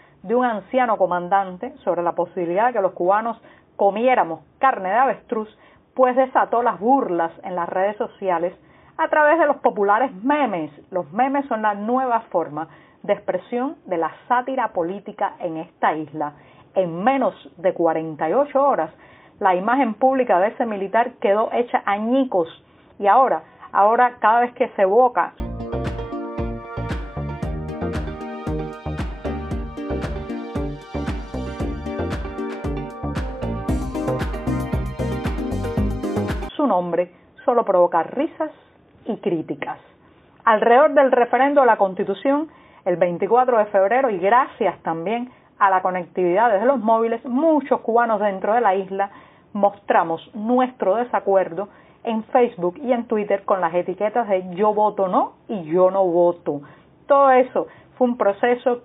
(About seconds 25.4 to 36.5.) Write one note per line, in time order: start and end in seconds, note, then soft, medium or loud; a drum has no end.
25.40 25.62 A#1 loud
25.40 25.55 A#3 medium
25.40 25.55 D4 medium
25.40 25.55 F4 medium
25.40 27.40 A#4 medium
25.40 27.40 D5 medium
25.40 27.40 F5 medium
25.40 27.40 D6 medium
25.46 muted clean electric guitar stroke soft
25.60 26.02 A#3 medium
25.60 26.03 D4 medium
25.60 26.03 F4 medium
25.60 muted clean electric guitar stroke soft
25.72 25.88 C2 medium
25.72 25.84 D4 soft
25.72 25.85 F4 medium
25.72 25.84 A#4 medium
25.72 25.85 A#4 medium
25.86 26.05 A#1 loud
25.86 25.98 D5 medium
25.86 muted clean electric guitar stroke soft
25.86 kick loud
25.86 clap loud
25.98 26.11 D4 medium
25.98 26.11 F4 medium
25.98 26.12 A#4 medium
26.12 26.97 A#3 medium
26.12 26.97 D4 medium
26.12 26.97 F4 medium
26.12 muted clean electric guitar stroke soft
26.25 muted clean electric guitar stroke soft
26.38 26.57 A#2 loud
26.38 26.53 D4 medium
26.38 26.50 F4 medium
26.38 26.51 F4 loud
26.38 26.50 A#4 medium
26.38 kick loud
26.51 muted clean electric guitar stroke medium
26.64 muted clean electric guitar stroke soft
26.77 26.87 A#1 medium
26.77 26.89 D4 medium
26.77 26.89 F4 medium
26.77 26.89 A#4 medium
26.90 27.05 D4 medium
26.90 27.03 F4 medium
26.90 27.02 A#4 medium
26.90 kick loud
26.90 clap loud
27.03 muted clean electric guitar stroke soft
27.16 27.35 D2 medium
27.16 muted clean electric guitar stroke soft
27.29 27.42 D4 soft
27.29 27.41 F4 medium
27.29 27.41 A#4 medium
27.42 27.71 D#2 loud
27.42 27.57 A#3 medium
27.42 27.64 A#3 medium
27.42 27.54 A#3 medium
27.42 27.64 D#4 medium
27.42 27.55 D#4 medium
27.42 27.64 G4 medium
27.42 27.54 G4 medium
27.42 29.23 A#4 medium
27.42 29.23 D#5 medium
27.42 29.23 G5 medium
27.42 29.23 D#6 medium
27.42 kick loud
27.42 closed hi-hat medium
27.55 muted clean electric guitar stroke medium
27.68 28.11 A#3 medium
27.68 28.11 D#4 medium
27.68 28.11 G4 medium
27.68 muted clean electric guitar stroke soft
27.68 closed hi-hat soft
27.81 27.91 F2 loud
27.81 27.93 A#3 medium
27.81 27.94 D#4 medium
27.81 27.93 G4 medium
27.81 27.93 A#4 medium
27.94 28.14 D#2 medium
27.94 28.06 D#5 medium
27.94 muted clean electric guitar stroke soft
27.94 kick loud
27.94 clap loud
27.94 closed hi-hat medium
28.07 28.19 A#3 medium
28.07 28.20 D#4 medium
28.07 28.20 G4 medium
28.20 28.42 A#3 medium
28.20 28.42 D#4 medium
28.20 28.42 G4 medium
28.20 muted clean electric guitar stroke soft
28.20 closed hi-hat soft
28.33 muted clean electric guitar stroke medium
28.46 28.66 D#3 loud
28.46 29.24 A#3 medium
28.46 29.25 D#4 medium
28.46 28.59 G4 medium
28.46 29.25 A#4 loud
28.46 muted clean electric guitar stroke soft
28.46 kick loud
28.46 closed hi-hat medium
28.59 28.71 A#3 medium
28.59 28.72 D#4 medium
28.59 28.72 G4 medium
28.73 closed hi-hat medium
28.86 28.95 D#2 medium
28.86 muted clean electric guitar stroke medium
28.99 muted clean electric guitar stroke soft
28.99 kick loud
28.99 clap loud
28.99 closed hi-hat medium
29.12 muted clean electric guitar stroke soft
29.25 29.72 D2 medium
29.25 29.38 A#3 medium
29.25 29.68 A#3 medium
29.25 29.68 D4 medium
29.25 29.37 D4 medium
29.25 29.68 G4 loud
29.25 29.36 G4 loud
29.25 33.65 A#4 medium
29.25 33.65 D5 medium
29.25 33.65 G5 medium
29.25 33.65 D6 medium
29.25 closed hi-hat soft
29.38 29.49 A#3 medium
29.38 29.50 D4 medium
29.38 29.50 G4 medium
29.51 29.66 A#3 medium
29.51 29.63 A#3 medium
29.51 29.64 D4 loud
29.51 29.63 G4 loud
29.51 kick loud
29.51 closed hi-hat medium
29.51 swell medium
29.64 muted clean electric guitar stroke soft
29.77 30.20 A#3 medium
29.77 30.20 D4 medium
29.77 30.20 G4 medium
29.77 muted clean electric guitar stroke soft
29.77 closed hi-hat soft
29.90 30.00 C2 medium
29.90 30.02 A#3 medium
29.90 30.02 D4 medium
29.90 30.02 G4 medium
29.90 30.02 A#4 medium
30.03 30.22 D2 loud
30.03 30.15 D5 medium
30.03 muted clean electric guitar stroke soft
30.03 kick loud
30.03 clap loud
30.03 closed hi-hat medium
30.16 30.28 A#3 medium
30.16 30.29 D4 medium
30.16 30.29 G4 medium
30.29 31.14 A#3 medium
30.29 31.15 D4 medium
30.29 31.15 F4 medium
30.29 muted clean electric guitar stroke soft
30.29 closed hi-hat soft
30.42 muted clean electric guitar stroke soft
30.55 30.74 D3 loud
30.55 30.70 A#3 medium
30.55 30.68 D4 medium
30.55 30.67 G4 loud
30.55 30.67 G4 medium
30.55 kick loud
30.55 closed hi-hat medium
30.68 muted clean electric guitar stroke soft
30.81 muted clean electric guitar stroke soft
30.81 closed hi-hat medium
30.94 31.04 D2 medium
30.94 31.06 A#3 soft
30.94 31.07 D4 medium
30.94 31.06 G4 medium
31.07 31.22 A#3 medium
31.07 31.20 D4 medium
31.07 31.19 G4 loud
31.07 kick loud
31.07 clap loud
31.07 closed hi-hat medium
31.20 muted clean electric guitar stroke soft
31.33 31.53 C2 medium
31.33 muted clean electric guitar stroke soft
31.33 closed hi-hat medium
31.46 31.58 A#3 medium
31.46 31.59 D4 medium
31.46 31.58 G4 medium
31.59 31.88 D2 loud
31.59 31.75 A#3 loud
31.59 31.81 A#3 medium
31.59 31.72 A#3 medium
31.59 31.81 D4 medium
31.59 31.73 D4 medium
31.59 31.81 F4 medium
31.59 31.71 G4 loud
31.59 kick loud
31.59 closed hi-hat medium
31.73 muted clean electric guitar stroke soft
31.86 32.28 A#3 medium
31.86 32.29 D4 medium
31.86 32.29 G4 loud
31.86 muted clean electric guitar stroke soft
31.86 closed hi-hat medium
31.99 32.14 F2 loud
31.99 32.11 A#3 medium
31.99 32.11 D4 medium
31.99 32.11 G4 medium
31.99 32.11 A#4 medium
32.12 32.31 D2 medium
32.12 32.24 D5 medium
32.12 muted clean electric guitar stroke soft
32.12 kick loud
32.12 clap loud
32.12 closed hi-hat medium
32.25 32.37 A#3 medium
32.25 32.37 D4 medium
32.25 32.38 G4 medium
32.38 32.59 A#3 medium
32.38 32.59 D4 medium
32.38 32.60 G4 medium
32.38 muted clean electric guitar stroke soft
32.38 closed hi-hat soft
32.51 muted clean electric guitar stroke soft
32.51 clap medium
32.64 32.83 D3 loud
32.64 33.49 A#3 medium
32.64 33.49 D4 medium
32.64 32.76 G4 medium
32.64 33.50 G4 loud
32.64 muted clean electric guitar stroke soft
32.64 kick loud
32.64 closed hi-hat medium
32.77 32.89 A#3 medium
32.77 32.90 D4 medium
32.77 32.90 G4 medium
32.90 muted clean electric guitar stroke soft
32.90 closed hi-hat medium
33.03 33.13 D2 medium
33.03 muted clean electric guitar stroke medium
33.16 muted clean electric guitar stroke soft
33.16 kick loud
33.16 clap loud
33.16 closed hi-hat medium
33.29 muted clean electric guitar stroke medium
33.42 33.61 A#1 loud
33.42 33.56 A#3 medium
33.42 33.55 D4 medium
33.42 33.54 G4 medium
33.42 closed hi-hat medium
33.55 33.67 A#3 medium
33.55 33.67 D4 medium
33.55 33.67 G4 medium
33.68 33.88 C2 loud
33.68 33.83 A#3 loud
33.68 33.90 A#3 medium
33.68 33.80 A#3 loud
33.68 33.90 C4 medium
33.68 33.90 D#4 medium
33.68 33.81 D#4 loud
33.68 33.90 G4 medium
33.68 33.80 G4 loud
33.68 35.75 A#4 medium
33.68 35.75 D#5 medium
33.68 36.49 G5 medium
33.68 35.75 C6 medium
33.68 kick loud
33.68 crash loud
33.68 impact medium
33.68 shaker medium
33.81 33.93 C4 medium
33.81 muted clean electric guitar stroke soft
33.81 closed hi-hat medium
33.81 shaker medium
33.94 34.37 A#3 medium
33.94 34.37 C4 medium
33.94 34.06 D#4 medium
33.94 34.37 D#4 medium
33.94 34.37 G4 loud
33.94 muted clean electric guitar stroke medium
33.94 open hi-hat medium
33.94 shaker medium
34.07 34.17 C3 loud
34.07 34.19 A#3 medium
34.07 34.20 D#4 medium
34.07 34.19 G4 medium
34.07 34.20 A#4 medium
34.07 closed hi-hat medium
34.07 shaker medium
34.21 kick loud
34.21 clap loud
34.21 shaker medium
34.33 34.45 A#3 medium
34.33 34.46 D#4 medium
34.33 34.47 G4 medium
34.33 34.46 D#5 medium
34.33 closed hi-hat soft
34.33 shaker soft
34.46 34.66 C2 medium
34.46 34.89 A#3 medium
34.46 34.59 A#3 medium
34.46 34.89 C4 medium
34.46 34.89 D#4 medium
34.46 34.90 F4 medium
34.46 muted clean electric guitar stroke soft
34.46 open hi-hat medium
34.46 shaker medium
34.60 muted clean electric guitar stroke medium
34.60 closed hi-hat medium
34.60 shaker medium
34.72 34.92 C2 loud
34.72 34.88 A#3 medium
34.72 34.86 D#4 medium
34.72 34.84 G4 medium
34.72 kick loud
34.72 shaker medium
34.86 muted clean electric guitar stroke medium
34.86 closed hi-hat medium
34.86 shaker medium
34.99 35.18 C2 medium
34.99 35.31 A#3 medium
34.99 35.31 C4 medium
34.99 35.31 D#4 medium
34.99 35.31 A#4 loud
34.99 muted clean electric guitar stroke soft
34.99 open hi-hat medium
34.99 shaker medium
35.12 35.23 A#3 medium
35.12 35.24 D#4 medium
35.12 35.24 G4 medium
35.12 closed hi-hat medium
35.12 shaker medium
35.25 35.40 A#3 medium
35.25 35.38 D#4 medium
35.25 35.37 G4 medium
35.25 kick loud
35.25 clap loud
35.25 shaker medium
35.38 35.70 A#3 medium
35.38 35.70 C4 medium
35.38 35.50 C4 medium
35.38 35.70 D#4 medium
35.38 35.70 G4 medium
35.38 muted clean electric guitar stroke medium
35.38 closed hi-hat soft
35.38 shaker medium
35.51 35.70 G1 medium
35.51 muted clean electric guitar stroke soft
35.51 open hi-hat medium
35.51 shaker medium
35.64 35.76 A#3 medium
35.64 35.76 D#4 medium
35.64 35.76 G4 medium
35.64 35.76 A#4 medium
35.64 closed hi-hat medium
35.64 shaker medium
35.77 35.96 G#1 loud
35.77 35.98 G#3 medium
35.77 36.49 G#3 medium
35.77 35.89 G#3 loud
35.77 35.92 C4 medium
35.77 35.98 C4 medium
35.77 35.99 D#4 medium
35.77 35.90 D#4 medium
35.77 35.99 G4 loud
35.77 35.89 G4 loud
35.77 36.49 D#5 medium
35.77 36.49 C6 loud
35.77 kick loud
35.77 shaker medium
35.90 36.02 C4 medium
35.90 muted clean electric guitar stroke soft
35.90 closed hi-hat medium
35.90 shaker medium
36.03 36.46 G#3 medium
36.03 36.46 C4 medium
36.03 36.46 D#4 medium
36.03 36.46 F4 loud
36.03 36.15 G4 medium
36.03 muted clean electric guitar stroke soft
36.03 open hi-hat medium
36.03 shaker medium
36.16 36.26 G#2 loud
36.16 36.28 C4 medium
36.16 36.28 D#4 medium
36.16 36.28 G4 medium
36.16 36.28 G#4 medium
36.16 closed hi-hat medium
36.16 shaker medium
36.29 muted clean electric guitar stroke medium
36.29 kick loud
36.29 clap loud
36.29 shaker medium
36.42 36.49 C4 medium
36.42 36.49 D#4 medium
36.42 36.49 G4 medium
36.42 36.49 G5 medium
36.42 closed hi-hat soft
36.42 shaker soft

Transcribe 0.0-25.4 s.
de un anciano comandante sobre la posibilidad de que los cubanos comiéramos carne de avestruz, pues desató las burlas en las redes sociales a través de los populares memes. Los memes son la nueva forma de expresión de la sátira política en esta isla. En menos de 48 horas, la imagen pública de ese militar quedó hecha añicos y ahora, ahora cada vez que se evoca